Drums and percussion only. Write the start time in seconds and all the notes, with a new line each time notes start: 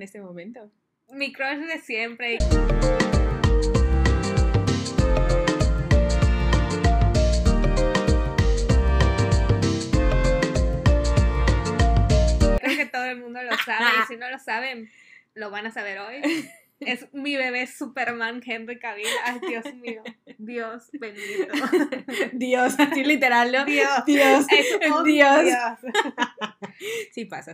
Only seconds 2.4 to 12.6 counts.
2.51 low conga, shaker
2.70 high conga
2.82 high conga, shaker
3.00 cross-stick, shaker
3.12 kick, low conga, shaker
3.31 high conga
3.44 kick, cross-stick, low conga, shaker
3.62 shaker
3.75 kick, low conga, shaker
3.93 high conga
4.05 cross-stick, mid tom, high conga, shaker
4.23 shaker
4.37 kick, shaker
4.54 mid tom
4.67 open hi-hat, high conga, shaker
4.85 shaker
4.98 kick, low conga, shaker
5.17 high conga
5.29 high conga, shaker
5.47 cross-stick, shaker
5.60 kick, low conga, shaker
5.78 high conga
5.91 kick, cross-stick, low conga, shaker
6.10 shaker
6.22 kick, low conga, shaker
6.40 high conga
6.53 cross-stick, mid tom, high conga, shaker
6.70 shaker
6.84 cross-stick, shaker
7.01 mid tom
7.15 open hi-hat, high conga, shaker
7.33 shaker
7.45 low conga, shaker
7.64 high conga
7.76 high conga, shaker
7.95 cross-stick, shaker
8.07 kick, low conga, shaker
8.25 high conga
8.38 kick, cross-stick, open hi-hat, low conga, shaker
8.57 shaker
8.70 kick, low conga, shaker
8.88 high conga
9.00 cross-stick, mid tom, high conga, shaker
9.18 mid tom, shaker
9.32 kick, shaker
9.49 mid tom
9.62 open hi-hat, high conga, shaker
9.80 shaker
9.93 kick, low conga, shaker
10.12 high conga
10.24 high conga, shaker
10.42 cross-stick, shaker
10.55 kick, low conga, shaker
10.73 high conga
10.86 kick, cross-stick, low conga, shaker
11.04 shaker
11.17 kick, low conga, shaker
11.35 high conga
11.48 cross-stick, mid tom, high conga, shaker
11.65 shaker
11.79 cross-stick, shaker
11.97 mid tom
12.10 open hi-hat, high conga, shaker
12.27 shaker
12.41 low conga, shaker